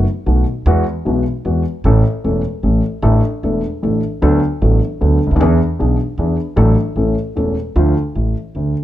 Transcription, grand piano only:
0.26 0.43 B1 medium
0.26 0.43 B2 medium
0.26 0.43 D#3 soft
0.26 0.43 A3 soft
0.26 0.43 B3 soft
0.26 0.43 F#4 soft
0.67 0.83 E2 medium
0.67 0.83 E3 medium
0.67 0.83 G#3 medium
0.67 0.83 B3 medium
0.67 0.83 F#4 medium
1.05 1.22 B1 medium
1.05 1.22 B2 medium
1.05 1.22 E3 soft
1.05 1.22 G#3 soft
1.05 1.22 B3 soft
1.05 1.22 F#4 soft
1.45 1.62 E2 soft
1.45 1.62 E3 soft
1.45 1.61 G#3 soft
1.45 1.62 B3 soft
1.45 1.62 F#4 soft
1.85 2.02 A1 medium
1.85 2.01 A2 medium
1.85 2.01 E3 medium
1.85 2.01 A3 medium
1.85 2.02 C#4 medium
1.85 2.02 A4 medium
2.24 2.41 E1 soft
2.24 2.41 E2 medium
2.24 2.41 E3 soft
2.24 2.41 A3 soft
2.24 2.41 C#4 soft
2.24 2.41 A4 soft
2.63 2.80 A1 soft
2.63 2.80 A2 soft
2.63 2.80 E3 soft
2.63 2.80 A3 soft
2.63 2.80 C#4 soft
2.63 2.80 A4 soft
3.03 3.20 A1 medium
3.03 3.20 A2 medium
3.03 3.20 E3 medium
3.03 3.20 A3 medium
3.03 3.20 D4 medium
3.03 3.20 A4 medium
3.44 3.60 E1 medium
3.44 3.60 E2 medium
3.44 3.60 E3 soft
3.44 3.60 A3 soft
3.44 3.60 D4 soft
3.44 3.60 A4 soft
3.82 3.99 A1 soft
3.82 3.99 A2 medium
3.82 3.99 E3 soft
3.82 3.99 A3 soft
3.82 4.00 D4 soft
3.82 4.00 A4 soft
4.22 4.39 D2 medium
4.22 4.39 D3 medium
4.22 4.39 F#3 medium
4.22 4.39 B3 medium
4.22 4.39 D4 medium
4.22 4.39 A4 medium
4.62 4.78 A1 medium
4.62 4.78 A2 medium
4.62 4.78 F#3 soft
4.62 4.78 B3 soft
4.62 4.79 D4 soft
4.62 4.79 A4 soft
5.01 5.18 D2 soft
5.01 5.18 D3 medium
5.01 5.18 F#3 soft
5.01 5.18 B3 soft
5.01 5.18 D4 soft
5.01 5.18 A4 soft
5.27 5.31 C#2 medium
5.31 5.36 D2 medium
5.36 5.41 D#2 medium
5.40 5.57 E2 medium
5.40 5.57 E3 medium
5.40 5.57 B3 medium
5.40 5.57 D4 medium
5.40 5.57 G#4 medium
5.79 5.96 B1 medium
5.79 5.96 B2 medium
5.79 5.96 E3 soft
5.79 5.96 B3 soft
5.79 5.96 D4 soft
5.79 5.96 G#4 medium
6.19 6.36 E2 soft
6.19 6.36 E3 soft
6.19 6.35 B3 soft
6.19 6.35 D4 soft
6.19 6.36 G#4 soft
6.56 6.74 A1 medium
6.56 6.74 A2 medium
6.56 6.74 F#3 medium
6.56 6.74 A3 medium
6.56 6.74 D4 medium
6.56 6.74 A4 medium
6.96 7.14 A1 medium
6.96 7.14 A2 medium
6.96 7.14 E3 soft
6.96 7.14 A3 soft
6.96 7.14 C#4 soft
6.96 7.14 A4 medium
7.35 7.54 E1 soft
7.35 7.54 E2 medium
7.35 7.53 E3 soft
7.35 7.53 A3 soft
7.35 7.54 C#4 soft
7.35 7.54 A4 soft
7.76 7.93 D2 medium
7.76 7.93 D3 medium
7.76 7.93 F3 medium
7.76 7.93 A3 medium
7.76 7.93 F4 medium
8.16 8.33 A1 soft
8.16 8.33 A2 soft
8.55 8.73 D2 soft
8.55 8.73 D3 soft

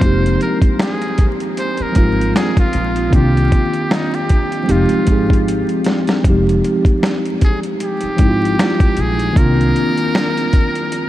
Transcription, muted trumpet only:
0.00 0.41 C5 medium
0.43 0.59 A#4 medium
0.81 1.29 G#4 medium
1.59 1.84 C5 medium
1.82 2.35 A#4 medium
2.36 2.56 G#4 medium
2.60 3.10 F4 medium
3.15 3.95 G4 medium
3.93 4.16 D#4 medium
4.15 4.73 G4 medium
4.71 5.48 F4 medium
7.44 7.60 G#4 medium
7.84 9.02 G4 medium
9.01 9.39 G#4 medium
9.38 11.08 A#4 loud

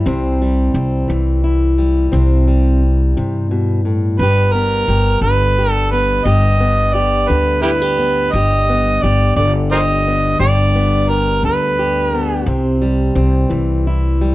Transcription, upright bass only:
0.06 0.71 C2 loud
0.74 1.06 C2 medium
1.10 2.09 C2 medium
2.13 3.12 C2 medium
3.17 4.16 G2 medium
4.19 4.85 G1 loud
4.88 5.20 G1 medium
5.21 6.22 G1 medium
6.25 7.26 G1 medium
7.30 8.29 D2 medium
8.33 8.98 G1 loud
9.03 9.35 G1 medium
9.36 10.36 G1 medium
10.40 11.40 G1 medium
11.43 12.43 D2 medium
12.46 13.11 C2 medium
13.15 13.47 C2 medium
13.51 14.34 C2 medium

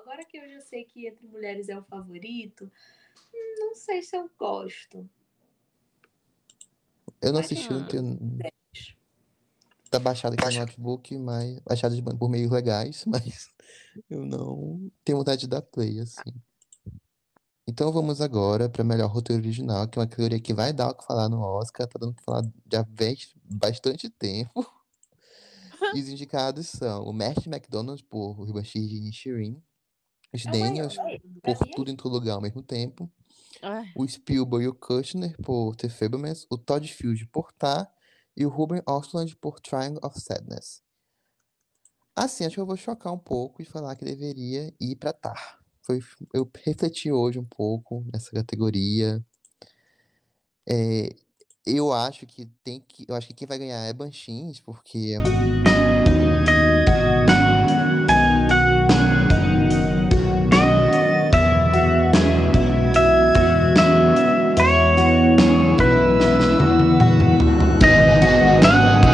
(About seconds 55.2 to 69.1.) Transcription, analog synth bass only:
55.20 56.02 G#1 medium
56.06 56.83 D#2 medium
56.87 57.64 G#1 loud
58.08 59.26 B1 loud
59.30 60.07 F#1 medium
60.11 60.88 B1 medium
61.33 62.51 E2 loud
62.54 63.32 B1 medium
63.36 64.13 E2 medium
64.57 65.75 E2 loud
65.79 66.56 B1 loud
66.60 67.37 E2 medium
67.81 68.39 G#1 medium
68.42 69.05 G#1 loud
69.03 69.14 B1 loud

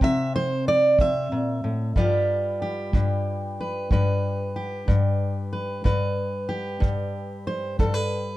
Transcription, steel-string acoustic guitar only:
0.02 0.98 C3 medium
0.02 0.35 E5 loud
0.36 0.67 C5 medium
0.68 1.00 D5 medium
0.99 1.32 C3 medium
0.99 3.60 E5 medium
1.32 1.63 A#2 medium
1.64 1.96 A2 medium
1.96 2.94 G2 medium
1.96 8.37 G3 soft
1.96 5.83 F4 soft
1.96 2.61 G4 soft
2.62 4.55 G4 soft
2.94 3.91 G2 medium
3.60 3.92 B4 soft
3.91 4.87 G2 medium
3.91 5.51 B4 soft
4.56 5.82 G4 soft
4.88 5.83 G2 medium
5.53 5.82 B4 soft
5.84 6.79 G2 medium
5.84 7.47 B4 medium
6.49 8.37 G4 medium
6.80 7.78 G2 medium
7.47 7.79 C5 medium
7.79 8.37 G2 medium
7.79 7.94 A4 medium
7.94 8.37 B4 soft

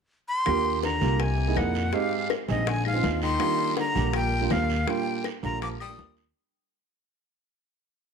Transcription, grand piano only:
0.46 0.85 A#3 medium
0.46 0.85 D4 medium
0.46 0.85 F4 medium
0.46 0.85 G4 medium
1.01 1.20 A#3 medium
1.01 1.20 D4 medium
1.01 1.20 F4 medium
1.01 1.20 G4 medium
1.47 1.79 A#3 medium
1.47 1.80 D#4 medium
1.47 1.80 E4 medium
1.47 1.80 G#4 medium
1.93 2.32 G#3 medium
1.93 2.32 C4 medium
1.93 2.32 D#4 medium
1.93 2.32 G4 medium
2.48 2.67 G#3 medium
2.48 2.67 C4 medium
2.48 2.67 D#4 medium
2.48 2.67 G#4 medium
2.94 3.26 G#3 medium
2.94 3.27 C4 medium
2.94 3.27 D4 medium
2.94 3.27 F4 medium
3.39 3.79 G3 medium
3.39 3.79 A#3 medium
3.39 3.79 D4 medium
3.39 3.79 F4 medium
3.95 4.27 G3 medium
3.95 4.28 A#3 medium
3.95 4.28 D4 medium
3.95 4.28 G4 medium
4.41 4.73 G3 medium
4.41 4.74 A#3 medium
4.41 4.74 D4 medium
4.41 4.74 F4 medium
4.87 5.26 G3 medium
4.87 5.26 A#3 medium
4.87 5.26 D4 medium
4.87 5.26 F4 medium
5.43 5.75 G3 medium
5.43 5.75 A#3 medium
5.43 5.75 D4 medium
5.43 5.75 F4 medium
5.89 6.21 G3 medium
5.89 6.21 A#3 medium
5.89 6.22 D4 medium
5.89 6.22 F4 medium

